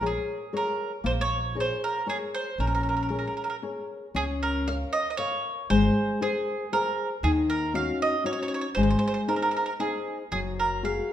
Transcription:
Already playing: upright bass A#1
0.01 nylon-string guitar G#4 A#4 C#5
0.06 mandolin G#4
0.53 nylon-string guitar G#4 A#4 C#5, mandolin A#4
1.04 upright bass A#1, nylon-string guitar A#3, mandolin C5
1.21 mandolin C#5
1.55 nylon-string guitar G#4 A#4 C#5
1.60 mandolin C5
1.84 mandolin A#4
2.06 nylon-string guitar G#4 A#4 C#5, mandolin G#4
2.35 mandolin C5
2.58 upright bass A#1, nylon-string guitar C#4, mandolin A#4
2.67 mandolin A#4
2.75 mandolin A#4
2.83 mandolin A#4
2.89 mandolin A#4
2.97 mandolin A#4
3.03 mandolin A#4
3.09 nylon-string guitar G#4 A#4 C#5, mandolin A#4
3.19 mandolin A#4
3.27 mandolin A#4
3.37 mandolin A#4
3.44 mandolin A#4
3.50 mandolin A#4
3.62 nylon-string guitar G#4 A#4 C#5
4.15 upright bass C#2, nylon-string guitar C#4, mandolin G#4
4.43 mandolin A#4
4.67 nylon-string guitar A#4 C#5 F5, mandolin F5
4.93 mandolin D#5
5.10 mandolin D#5
5.17 nylon-string guitar A#4 C#5 F5, mandolin C#5
5.70 upright bass G#1, nylon-string guitar G#3, mandolin C5
6.21 nylon-string guitar G#4 A#4 C5, mandolin G#4
6.72 nylon-string guitar G#4 A#4 C5, mandolin A#4
7.23 upright bass D#2, nylon-string guitar D#3, mandolin G#4
7.50 mandolin A#4
7.74 nylon-string guitar C#4 D#4 F#4, mandolin F5
8.02 mandolin D#5
8.24 nylon-string guitar C#4 D#4 F#4, mandolin C#5
8.33 mandolin C#5
8.42 mandolin C#5
8.48 mandolin C#5
8.54 mandolin C#5
8.61 mandolin C#5
8.75 upright bass G#1, nylon-string guitar G#3, mandolin C5
8.83 mandolin C5
8.91 mandolin C5
8.99 mandolin C5
9.08 mandolin C5
9.14 mandolin C5
9.28 nylon-string guitar D#4 G#4 C5, mandolin A#4
9.36 mandolin A#4
9.42 mandolin A#4
9.51 mandolin A#4
9.57 mandolin A#4
9.66 mandolin A#4
9.80 nylon-string guitar D#4 G#4 C5, mandolin G#4
10.32 upright bass F#1, nylon-string guitar F#3, mandolin G#4
10.59 mandolin A#4
10.83 nylon-string guitar F#4 G#4 A#4, mandolin F5

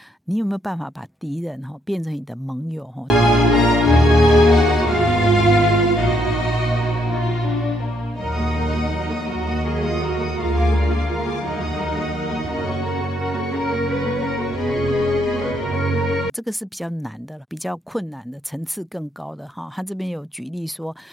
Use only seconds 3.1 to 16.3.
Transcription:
Already playing: double bass section A#1, violin section A#3 D4 G#5, cello section F4, viola section G#4
3.23 violin section G#3
3.40 violin section A#3
3.53 violin section G#3 A#5, viola section A#4
3.72 violin section A#3
3.84 double bass section D#2, violin section A#3 F#4 G#5, cello section D#4, viola section G#4
4.03 violin section A#3
4.21 violin section A#3
4.38 violin section A#3
4.53 violin section A#3 F#5, viola section F#4
4.72 violin section A#3
4.87 double bass section G#1, violin section G#3 F4 F5, viola section F4, cello section F4
5.07 violin section B3
5.25 violin section G#3
5.42 violin section B3
5.60 violin section G#3
5.80 violin section B3
5.98 double bass section A#1, violin section A#3 F#4 D#5, viola section D#4, cello section F#4
6.19 violin section A#3
6.37 violin section A#3
6.57 violin section A#3
6.75 violin section A#3
6.92 violin section A#3
7.09 violin section F4
7.45 violin section D4
7.80 violin section A#3
8.17 double bass section D#2, viola section F#3 A#4, cello section D#4, violin section D#5 F#5 A#5
8.36 viola section A#3 F#4, violin section F#5 D#6
8.54 viola section F#3 A#4, violin section D#5 A#5
8.73 viola section A#3 F#4, violin section F#5 D#6
8.92 viola section F#3 A#4, violin section D#5 A#5
9.11 viola section A#3 F#4, violin section F#5 D#6
9.28 double bass section D#2, viola section F#3 A#4, cello section F#4, violin section D#5 A#5
9.48 viola section A#3 F#4, violin section F#5 D#6
9.64 viola section F#3 A#4, cello section G#4, violin section D#5 A#5
9.83 viola section A#3 F#4, cello section F4, violin section F#5 D#6
10.01 viola section F#3 A#4, cello section F#4, violin section D#5 A#5
10.19 viola section A#3 F#4, violin section F#5 D#6
10.37 double bass section D2, viola section G#3 A#4, cello section F4, violin section F5 A#5
10.55 viola section A#3 G#4, violin section G#5 D6
10.72 viola section G#3 A#4, violin section D5 F5 A#5
10.89 viola section A#3 G#4, violin section G#5 D6
11.07 viola section G#3 A#4, violin section F5 A#5
11.25 viola section A#3 G#4, violin section G#5 D6
11.42 double bass section D#2, viola section F#3 A#4, cello section D#4, violin section D#5 F#5
11.46 violin section A#5
11.59 viola section A#3 F#4, violin section F#5 D#6
11.77 viola section F#3 A#4, violin section D#5 A#5
11.96 viola section A#3 F#4, violin section F#5 D#6
12.14 viola section F#3 A#4, violin section D#5 A#5
12.32 viola section A#3 F#4, violin section F#5 D#6
12.48 double bass section F#1, viola section C#4 A#4, cello section F#4, violin section D#5 F#5 A#5
12.65 viola section A#3 F#4, violin section C#5 C#6
12.84 viola section C#4 A#4, violin section C#5 F#5 A#5
13.00 viola section A#3 F#4, violin section C#5 C#6
13.18 viola section C#4 A#4, violin section A#4 F#5 A#5
13.36 viola section A#3 F#4, violin section C#5 C#6
13.53 double bass section F#1, viola section C#4 A#4, cello section A#4, violin section C#5 F#5 A#5
13.71 viola section A#3 F#4, violin section C#5 C#6
13.88 viola section C#4 A#4, cello section B4, violin section F#5 A#5
14.05 viola section A#3 F#4, violin section C#5 C#6
14.23 viola section C#4 A#4, cello section A#4, violin section F#5 A#5
14.39 viola section A#3 F#4, cello section F#4, violin section C#5 C#6
14.56 double bass section F1, viola section B3 G#4, cello section G#4, violin section B4 D#5 B5
14.72 viola section C#4 F4, violin section C#5 C#6
14.89 viola section B3 G#4, violin section B4 B5
15.06 viola section C#4 F4, violin section C#5 C#6
15.22 viola section B3 G#4, cello section G#4, violin section B4 B5
15.39 viola section C#4 F4, cello section B4, violin section C#5 C#6
15.56 double bass section F#1, viola section A#3 F#4, violin section A#4 A#5, cello section A#4
15.60 violin section C#5
15.74 viola section C#4 A#4, violin section C#5 C#6
15.90 viola section A#3 F#4, violin section A#4 A#5
16.08 viola section C#4 A#4, violin section C#5 C#6
16.25 violin section A#4 A#5

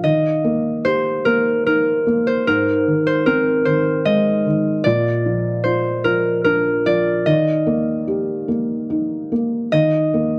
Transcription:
Already playing: harp F5
0.04 felt piano D#3, harp D#5
0.44 felt piano A#3
0.85 felt piano G4, harp C5
1.25 felt piano A#3, harp A#4
1.66 felt piano D#4, harp A#4
2.07 felt piano A#3
2.27 harp C5
2.47 felt piano G#2, harp A#4
2.88 felt piano D#3
3.07 harp C5
3.26 felt piano C4, harp A#4
3.65 felt piano D#3, harp C5
4.05 felt piano G#3, harp D#5
4.46 felt piano D#3
4.84 felt piano A#2, harp D5
5.26 felt piano F3
5.64 felt piano F4, harp C5
6.04 felt piano F3, harp A#4
6.44 felt piano D4, harp A#4
6.86 felt piano F3, harp D5
7.26 felt piano D#3, harp D#5
7.67 felt piano A#3
8.08 felt piano G4
8.48 felt piano A#3
8.90 felt piano D#4
9.32 felt piano A#3
9.72 felt piano D#3, harp D#5
10.14 felt piano A#3

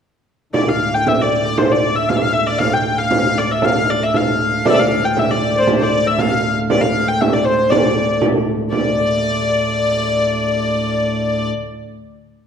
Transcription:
0.53 pipe organ D2 A2, hurdy-gurdy D5, frame drum
0.68 hurdy-gurdy F5
0.80 frame drum
0.94 hurdy-gurdy G5
1.07 hurdy-gurdy E5, frame drum
1.22 hurdy-gurdy D5
1.45 hurdy-gurdy D5
1.58 hurdy-gurdy C5, frame drum
1.71 hurdy-gurdy D5
1.84 frame drum
1.96 hurdy-gurdy E5
2.09 hurdy-gurdy F5, frame drum
2.16 hurdy-gurdy E5
2.21 hurdy-gurdy F5
2.33 hurdy-gurdy E5
2.47 hurdy-gurdy D5
2.58 hurdy-gurdy F5, frame drum
2.73 hurdy-gurdy G5
2.86 frame drum
2.98 hurdy-gurdy F5
3.11 hurdy-gurdy F5, frame drum
3.38 hurdy-gurdy D5
3.51 hurdy-gurdy E5
3.62 hurdy-gurdy F5, frame drum
3.89 hurdy-gurdy D5, frame drum
4.03 hurdy-gurdy E5
4.14 hurdy-gurdy F5, frame drum
4.64 pipe organ D2 A2, hurdy-gurdy D5, frame drum
4.70 hurdy-gurdy D5 E5
4.80 hurdy-gurdy F5
4.92 frame drum
5.05 hurdy-gurdy G5
5.17 hurdy-gurdy E5, frame drum
5.31 hurdy-gurdy D5
5.56 hurdy-gurdy C5 D5
5.62 hurdy-gurdy D5
5.67 hurdy-gurdy C5, frame drum
5.81 hurdy-gurdy D5
5.93 frame drum
6.07 hurdy-gurdy E5
6.18 hurdy-gurdy F5, frame drum
6.70 hurdy-gurdy D5, frame drum
6.81 hurdy-gurdy F5
6.97 frame drum
7.08 hurdy-gurdy G5
7.21 hurdy-gurdy E5, frame drum
7.33 hurdy-gurdy D5
7.45 hurdy-gurdy C5
7.70 hurdy-gurdy D5, frame drum
8.22 frame drum
8.72 pipe organ D2 A2, hurdy-gurdy D5, frame drum

